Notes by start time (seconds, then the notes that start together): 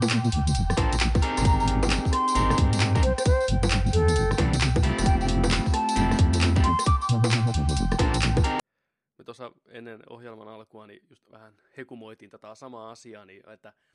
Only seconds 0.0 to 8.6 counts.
Already playing: A#2 G5
0.02 tambourine, high bongo
0.10 clap, closed hi-hat, tambourine
0.24 tambourine
0.32 D2, open hi-hat
0.47 closed hi-hat, tambourine
0.55 F1, closed hi-hat, tambourine
0.70 cross-stick, tambourine
0.77 A#1 D4 F4 A4 A#4 C5, kick, open hi-hat, high bongo
0.92 closed hi-hat, tambourine
1.00 clap, closed hi-hat, tambourine
1.15 kick, tambourine, high bongo
1.22 C4 D#4 G4 G#4 A#4, open hi-hat
1.37 G#1, cross-stick, closed hi-hat, tambourine
1.45 A#5, kick, closed hi-hat, tambourine
1.60 A#5, tambourine
1.68 open hi-hat
1.83 tambourine, high bongo
1.90 clap, closed hi-hat, tambourine
2.05 kick, tambourine
2.13 C6, cross-stick, open hi-hat
2.28 closed hi-hat, tambourine
2.35 G#1 C4 D#4 G4 G#4 A#4, closed hi-hat, tambourine
2.50 cross-stick, tambourine
2.58 G#2, kick, open hi-hat
2.73 closed hi-hat, tambourine
2.80 clap, closed hi-hat, tambourine
2.95 C4 D#4 G4 G#4 A#4, kick, tambourine
3.03 C2 C5, open hi-hat
3.18 C5, cross-stick, closed hi-hat, tambourine
3.26 C5, kick, closed hi-hat, tambourine
3.40 tambourine
3.48 G1, open hi-hat
3.63 tambourine, high bongo
3.70 clap, closed hi-hat, tambourine
3.86 tambourine
3.93 E2 A4, open hi-hat
4.08 closed hi-hat, tambourine
4.16 G1, closed hi-hat, tambourine
4.31 cross-stick, tambourine
4.38 C2 E3 G3 B3 C4 D4, kick, open hi-hat, high bongo
4.53 closed hi-hat, tambourine
4.61 clap, closed hi-hat, tambourine
4.76 kick, tambourine, high bongo
4.83 A3 C4 E4 F4 G4, open hi-hat
4.98 F1, cross-stick, closed hi-hat, tambourine
5.06 G5, kick, closed hi-hat, tambourine
5.21 G5, tambourine
5.28 open hi-hat
5.44 tambourine, high bongo
5.51 clap, closed hi-hat, tambourine
5.66 kick, tambourine
5.73 A5, cross-stick, open hi-hat
5.89 closed hi-hat, tambourine
5.96 F1 A3 C4 E4 F4 G4, closed hi-hat, tambourine
6.11 cross-stick, tambourine
6.19 F2, kick, open hi-hat
6.33 closed hi-hat, tambourine
6.41 clap, closed hi-hat, tambourine
6.56 A3 C4 E4 F4 G4, kick, tambourine
6.64 F2 C6, open hi-hat
6.79 cross-stick, closed hi-hat, tambourine
6.86 D6, kick, closed hi-hat, tambourine
7.01 D6, tambourine
7.09 A#2, open hi-hat
7.24 tambourine, high bongo
7.31 clap, closed hi-hat, tambourine
7.47 tambourine
7.54 D2, open hi-hat
7.69 closed hi-hat, tambourine
7.77 F1, closed hi-hat, tambourine
7.92 cross-stick, tambourine
7.99 A#1 D4 F4 A4 A#4 C5, kick, open hi-hat, high bongo
8.14 closed hi-hat, tambourine
8.22 clap, closed hi-hat, tambourine
8.37 kick, tambourine, high bongo
8.44 C4 D#4 G4 G#4 A#4, open hi-hat